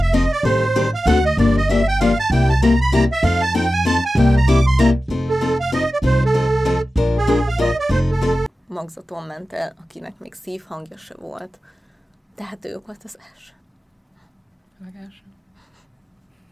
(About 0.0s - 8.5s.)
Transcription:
0.00 0.25 F1 loud
0.00 0.13 E5 loud
0.13 0.24 F3 loud
0.13 0.24 C4 loud
0.13 0.24 D#4 loud
0.13 0.24 A4 loud
0.13 0.32 D#5 medium
0.32 0.44 D5 loud
0.43 0.93 A1 medium
0.43 0.64 D#3 medium
0.43 0.64 G3 medium
0.43 0.64 C4 medium
0.43 0.64 G4 medium
0.43 0.64 A4 medium
0.43 0.91 C5 medium
0.76 0.86 D#3 medium
0.76 0.86 G3 loud
0.76 0.86 C4 medium
0.76 0.86 G4 loud
0.76 0.87 A4 medium
0.94 1.06 F5 medium
1.06 1.31 D2 medium
1.06 1.17 D3 medium
1.06 1.17 A3 loud
1.06 1.18 C4 loud
1.06 1.18 F#4 loud
1.06 1.18 A4 loud
1.06 1.24 F#5 loud
1.25 1.37 D#5 loud
1.37 2.12 G1 medium
1.37 1.57 D3 medium
1.37 1.58 F3 medium
1.37 1.58 A#3 medium
1.37 1.58 D4 medium
1.37 1.58 G4 medium
1.37 1.56 D5 medium
1.57 1.69 D#5 loud
1.69 1.80 D3 medium
1.69 1.80 F3 medium
1.69 1.80 A#3 loud
1.69 1.80 D4 medium
1.69 1.80 G4 loud
1.69 1.87 E5 medium
1.88 2.00 G5 loud
2.00 2.11 D3 loud
2.00 2.11 F3 loud
2.00 2.11 A#3 medium
2.00 2.11 D4 loud
2.00 2.11 G4 loud
2.00 2.18 F5 medium
2.19 2.31 A5 loud
2.30 3.04 C2 medium
2.30 2.51 C3 medium
2.30 2.51 G3 medium
2.30 2.51 A#3 medium
2.30 2.51 E4 medium
2.30 2.52 G4 medium
2.30 2.49 G5 medium
2.49 2.61 A5 loud
2.62 2.73 C3 medium
2.62 2.73 G3 loud
2.62 2.73 A#3 loud
2.62 2.73 E4 loud
2.62 2.73 G4 loud
2.62 2.80 A#5 medium
2.81 2.93 B5 loud
2.92 3.03 C3 loud
2.92 3.03 G3 loud
2.92 3.03 A#3 loud
2.92 3.03 E4 loud
2.92 3.04 G4 loud
2.92 3.04 A#5 loud
3.12 3.24 E5 loud
3.23 3.97 F2 loud
3.23 3.43 F3 medium
3.23 3.43 C4 medium
3.23 3.43 D#4 medium
3.23 3.44 A4 medium
3.23 3.42 F5 loud
3.42 3.54 A5 loud
3.54 3.65 F3 loud
3.54 3.65 C4 loud
3.54 3.65 D#4 medium
3.54 3.66 A4 loud
3.54 3.73 G5 loud
3.73 3.85 G#5 loud
3.85 3.96 F3 loud
3.85 3.97 C4 loud
3.85 3.97 D#4 loud
3.85 3.97 A4 loud
3.85 4.04 A5 loud
4.05 4.17 G#5 loud
4.15 4.90 C2 medium
4.15 4.36 C3 medium
4.15 4.37 G3 medium
4.15 4.37 A#3 medium
4.15 4.37 E4 medium
4.15 4.37 G4 medium
4.15 4.35 G5 loud
4.37 4.48 A#5 loud
4.48 4.58 C3 medium
4.48 4.58 G3 loud
4.48 4.59 A#3 medium
4.48 4.59 E4 loud
4.48 4.59 G4 loud
4.48 4.66 D6 loud
4.67 4.79 C6 loud
4.79 4.89 C3 loud
4.79 4.90 G3 loud
4.79 4.89 A#3 loud
4.79 4.90 E4 loud
4.79 4.90 G4 loud
4.79 4.90 A#5 loud
5.08 5.83 F1 medium
5.08 5.30 F3 medium
5.08 5.30 C4 medium
5.08 5.30 D#4 medium
5.08 5.30 A4 medium
5.29 5.58 A4 medium
5.41 5.52 F3 medium
5.41 5.52 C4 medium
5.41 5.52 D#4 medium
5.41 5.52 A4 medium
5.60 5.71 F5 loud
5.72 5.83 F3 medium
5.72 5.83 C4 loud
5.72 5.83 D#4 medium
5.72 5.83 A4 loud
5.72 5.90 D#5 loud
5.93 5.98 D5 loud
6.02 6.77 C2 medium
6.02 6.23 F3 medium
6.02 6.23 C4 medium
6.02 6.23 D#4 medium
6.02 6.23 A4 medium
6.06 6.24 C5 medium
6.25 6.82 A4 medium
6.34 6.45 F3 medium
6.34 6.45 C4 medium
6.34 6.45 D#4 medium
6.34 6.45 A4 medium
6.65 6.76 F3 loud
6.65 6.76 C4 medium
6.65 6.76 D#4 loud
6.65 6.76 A4 medium
6.96 7.70 A#1 medium
6.96 7.16 F3 medium
6.96 7.16 G#3 medium
6.96 7.17 D4 medium
6.96 7.17 F4 medium
6.96 7.17 A#4 medium
7.18 7.48 G#4 medium
7.27 7.38 F3 medium
7.27 7.38 G#3 medium
7.27 7.38 D4 medium
7.27 7.38 F4 medium
7.27 7.39 A#4 medium
7.48 7.59 F5 medium
7.58 7.69 F3 medium
7.58 7.69 G#3 loud
7.58 7.70 D4 medium
7.58 7.70 F4 loud
7.58 7.70 A#4 loud
7.58 7.77 D#5 loud
7.79 7.90 D5 loud
7.89 8.46 F1 medium
7.89 8.09 F3 medium
7.89 8.10 C4 medium
7.89 8.10 D#4 medium
7.89 8.10 A4 medium
7.89 7.99 C5 medium
8.11 8.46 A4 medium
8.21 8.32 F3 medium
8.21 8.32 C4 medium
8.21 8.32 D#4 medium
8.21 8.32 A4 loud

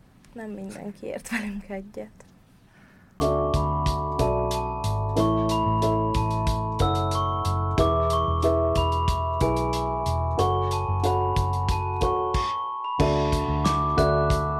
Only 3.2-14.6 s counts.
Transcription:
3.20 3.50 D2 medium
3.20 3.50 D3 soft
3.20 4.18 F#4 medium
3.20 4.19 A4 medium
3.20 3.22 D5 soft
3.20 4.08 D5 soft
3.20 3.22 E5 medium
3.20 4.08 E5 medium
3.20 3.57 C#6 medium
3.20 closed hi-hat medium
3.54 4.15 D2 medium
3.54 4.16 B5 medium
3.54 kick medium
3.54 closed hi-hat medium
3.86 kick medium
3.86 closed hi-hat medium
4.18 4.80 B1 medium
4.18 5.05 F#4 soft
4.18 5.05 A4 soft
4.18 5.05 D5 soft
4.18 5.06 E5 medium
4.18 4.51 A5 medium
4.18 kick medium
4.18 closed hi-hat medium
4.51 4.99 A5 medium
4.51 closed hi-hat medium
4.84 5.14 G#1 medium
4.84 closed hi-hat medium
5.16 5.62 A1 medium
5.16 6.11 A2 soft
5.16 5.74 E4 medium
5.16 5.74 A4 medium
5.16 5.74 C#5 medium
5.16 5.75 E5 medium
5.16 closed hi-hat medium
5.20 5.52 C#6 medium
5.49 6.18 B5 medium
5.49 closed hi-hat medium
5.66 6.11 A1 medium
5.82 6.68 E4 medium
5.82 6.68 A4 medium
5.82 6.68 C#5 soft
5.82 6.69 E5 medium
5.82 closed hi-hat medium
6.14 6.76 A1 medium
6.14 6.83 A5 medium
6.14 kick medium
6.14 closed hi-hat medium
6.31 closed hi-hat soft
6.47 kick medium
6.47 closed hi-hat medium
6.79 7.41 F#1 medium
6.79 7.66 E4 medium
6.79 7.66 A4 medium
6.79 7.66 C#5 medium
6.79 7.67 F#5 medium
6.79 7.11 E6 medium
6.79 kick medium
6.79 closed hi-hat medium
6.95 closed hi-hat soft
7.11 7.59 C#6 medium
7.11 closed hi-hat medium
7.45 7.76 F#1 medium
7.45 closed hi-hat medium
7.77 8.23 E1 medium
7.77 8.72 E3 medium
7.77 8.35 E4 medium
7.77 8.35 G#4 medium
7.77 8.35 B4 medium
7.77 8.36 E5 medium
7.77 8.13 D6 medium
7.77 kick medium
7.77 closed hi-hat medium
8.10 8.73 C#6 medium
8.10 closed hi-hat medium
8.28 8.73 E1 medium
8.42 9.29 E4 medium
8.42 9.29 G#4 medium
8.42 9.29 B4 medium
8.42 9.30 E5 medium
8.42 closed hi-hat medium
8.75 9.37 E1 medium
8.75 9.44 B5 medium
8.75 kick medium
8.75 closed hi-hat medium
8.92 closed hi-hat soft
9.08 kick medium
9.08 closed hi-hat medium
9.40 10.02 B1 medium
9.40 10.27 E4 medium
9.40 10.27 G#4 soft
9.40 10.27 B4 medium
9.40 10.28 E5 medium
9.40 9.74 G#5 medium
9.40 kick medium
9.40 closed hi-hat medium
9.56 closed hi-hat soft
9.73 10.20 G#5 medium
9.73 closed hi-hat medium
10.06 10.36 E1 medium
10.06 closed hi-hat medium
10.37 10.84 F#1 medium
10.37 10.96 F#4 medium
10.37 10.96 A4 medium
10.37 10.96 C#5 medium
10.37 10.97 F#5 medium
10.37 10.69 C#6 medium
10.37 closed hi-hat medium
10.71 11.06 A5 medium
10.71 closed hi-hat medium
10.88 11.33 F#1 medium
11.03 11.90 F#4 medium
11.03 11.90 A4 medium
11.03 11.90 C#5 medium
11.03 11.91 F#5 medium
11.03 11.72 B5 medium
11.03 closed hi-hat medium
11.36 12.02 F#1 medium
11.36 kick medium
11.36 closed hi-hat medium
11.53 closed hi-hat soft
11.69 12.64 A5 medium
11.69 kick medium
11.69 closed hi-hat medium
12.01 12.32 E1 medium
12.01 12.34 F#4 soft
12.01 12.34 A4 soft
12.01 12.34 C#5 soft
12.01 12.35 F#5 medium
12.01 12.35 C#6 medium
12.01 kick medium
12.01 closed hi-hat medium
12.34 12.86 C#6 medium
12.34 kick medium
12.34 crash medium
12.84 13.01 B5 medium
12.99 13.45 D2 medium
12.99 13.94 D3 medium
12.99 13.85 F#4 medium
12.99 13.86 A4 medium
12.99 13.86 D5 medium
12.99 13.86 E5 medium
12.99 13.61 A5 medium
12.99 kick medium
12.99 crash medium
13.32 kick medium
13.32 closed hi-hat medium
13.48 13.94 D2 medium
13.65 13.95 D6 medium
13.65 snare medium
13.65 closed hi-hat medium
13.97 14.60 D2 medium
13.97 14.60 F#4 medium
13.97 14.60 A4 medium
13.97 14.60 D5 medium
13.97 14.60 E5 medium
13.97 14.59 F#6 medium
13.97 kick medium
13.97 closed hi-hat medium
14.30 kick medium
14.30 closed hi-hat medium

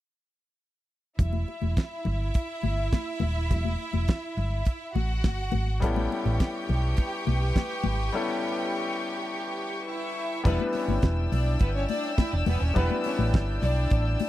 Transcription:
1.19 1.43 E1 loud
1.19 4.92 E4 medium
1.19 4.91 E5 medium
1.19 kick medium
1.19 closed hi-hat medium
1.19 muted conga soft
1.19 low conga medium
1.33 high conga medium
1.48 muted conga soft
1.62 1.74 E1 medium
1.62 high conga medium
1.77 kick loud
1.77 snare loud
1.77 closed hi-hat medium
2.05 2.30 G1 medium
2.05 muted conga soft
2.05 low conga medium
2.34 kick medium
2.34 closed hi-hat medium
2.63 2.88 G1 medium
2.63 high conga medium
2.93 kick medium
2.93 snare medium
2.93 closed hi-hat medium
2.93 high conga soft
3.20 3.51 D#1 medium
3.20 high conga medium
3.20 low conga medium
3.51 3.75 E1 loud
3.51 kick medium
3.51 closed hi-hat medium
3.51 muted conga soft
3.51 low conga medium
3.65 high conga medium
3.93 4.06 E1 medium
3.93 high conga medium
4.08 kick loud
4.08 snare loud
4.08 closed hi-hat medium
4.08 muted conga soft
4.37 4.61 G1 medium
4.37 low conga medium
4.65 kick medium
4.65 closed hi-hat medium
4.95 5.24 A1 medium
4.95 5.81 F#4 medium
4.95 5.81 F#5 medium
4.95 muted conga soft
4.95 high conga medium
5.24 5.48 G1 medium
5.24 kick loud
5.24 snare medium
5.24 closed hi-hat soft
5.24 muted conga soft
5.24 high conga soft
5.52 5.82 G#1 medium
5.52 muted conga soft
5.52 high conga medium
5.52 low conga medium
5.80 6.06 A1 loud
5.80 8.08 G3 medium
5.80 8.09 B3 medium
5.80 8.09 C#4 medium
5.80 8.10 E4 medium
5.80 9.83 G4 medium
5.80 8.10 A4 medium
5.80 10.40 B4 medium
5.80 10.40 G5 medium
5.80 9.84 G5 medium
5.80 10.40 C#6 medium
5.80 kick loud
5.80 closed hi-hat medium
5.80 muted conga soft
5.80 low conga medium
5.96 high conga medium
6.12 muted conga soft
6.25 6.38 A1 medium
6.25 high conga medium
6.40 kick loud
6.40 snare loud
6.40 closed hi-hat medium
6.69 6.93 B1 medium
6.69 muted conga soft
6.69 low conga medium
6.97 kick medium
6.97 closed hi-hat medium
6.97 muted conga soft
7.27 7.51 B1 medium
7.27 muted conga soft
7.27 high conga medium
7.56 kick medium
7.56 snare medium
7.56 closed hi-hat soft
7.56 muted conga soft
7.56 high conga soft
7.84 8.08 G#1 medium
7.84 muted conga soft
7.84 high conga medium
7.84 low conga medium
8.12 10.40 G3 medium
8.12 10.40 B3 medium
8.12 10.41 C#4 medium
8.12 10.41 E4 medium
8.12 10.41 A4 medium
9.88 10.44 E4 medium
9.88 10.44 E5 medium
10.44 10.57 E1 loud
10.44 12.71 G3 medium
10.44 12.71 B3 medium
10.44 10.57 B3 loud
10.44 12.72 D4 medium
10.44 12.72 E4 medium
10.44 10.57 B4 loud
10.44 12.72 B4 medium
10.44 14.29 D5 medium
10.44 14.29 G5 medium
10.44 14.29 E6 medium
10.44 kick loud
10.44 closed hi-hat medium
10.44 muted conga soft
10.44 low conga medium
10.60 high conga medium
10.73 10.86 C#4 medium
10.73 10.86 C#5 medium
10.73 open hi-hat medium
10.73 muted conga soft
10.88 11.00 G1 medium
10.88 high conga medium
11.02 11.26 E1 medium
11.02 kick loud
11.02 snare loud
11.02 closed hi-hat medium
11.02 muted conga soft
11.31 11.55 B1 medium
11.31 11.54 D4 medium
11.31 11.54 D5 medium
11.31 open hi-hat medium
11.31 muted conga soft
11.31 low conga medium
11.59 11.84 G1 medium
11.59 11.72 B3 medium
11.59 11.72 B4 medium
11.59 kick loud
11.59 closed hi-hat medium
11.59 muted conga soft
11.76 11.87 C#4 medium
11.76 11.87 C#5 medium
11.89 12.13 D4 medium
11.89 12.13 D5 loud
11.89 open hi-hat medium
11.89 high conga medium
12.18 12.30 E4 medium
12.18 12.30 E5 medium
12.18 kick loud
12.18 snare medium
12.18 closed hi-hat medium
12.18 high conga medium
12.33 12.45 E1 medium
12.33 12.44 D4 medium
12.33 12.44 D5 medium
12.46 12.59 E1 medium
12.46 12.59 B3 medium
12.46 12.59 B4 medium
12.46 open hi-hat medium
12.46 muted conga soft
12.46 high conga medium
12.46 low conga medium
12.61 12.73 D#1 medium
12.61 12.73 C#4 medium
12.61 12.73 C#5 medium
12.74 12.88 E1 loud
12.74 14.29 G3 medium
12.74 14.29 B3 medium
12.74 12.87 B3 loud
12.74 14.29 D4 medium
12.74 14.29 E4 medium
12.74 12.87 B4 loud
12.74 14.29 B4 medium
12.74 kick medium
12.74 closed hi-hat medium
12.74 muted conga soft
12.74 low conga medium
12.91 high conga medium
13.04 13.16 C#4 medium
13.04 13.16 C#5 medium
13.04 open hi-hat medium
13.04 muted conga soft
13.19 13.31 A1 medium
13.19 high conga medium
13.34 13.57 G1 medium
13.34 kick loud
13.34 snare loud
13.34 closed hi-hat medium
13.34 muted conga soft
13.62 13.86 B1 medium
13.62 14.17 D4 medium
13.62 14.17 D5 loud
13.62 open hi-hat medium
13.62 muted conga soft
13.62 low conga medium
13.90 14.15 A1 medium
13.90 kick loud
13.90 closed hi-hat medium
14.19 open hi-hat medium
14.19 high conga medium

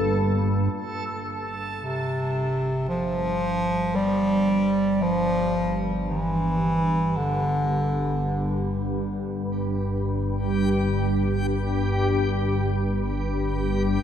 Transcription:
0.00 0.72 G1 medium
0.00 0.73 G2 medium
0.00 0.73 A#3 medium
0.00 0.75 A4 medium
0.00 0.74 F5 medium
0.74 14.03 G1 medium
0.74 14.03 G2 medium
1.81 2.84 C3 medium
2.89 3.97 F3 loud
3.95 5.03 G3 medium
5.02 5.82 F3 loud
6.10 7.18 E3 medium
7.17 8.77 D3 medium
9.32 14.03 G4 medium

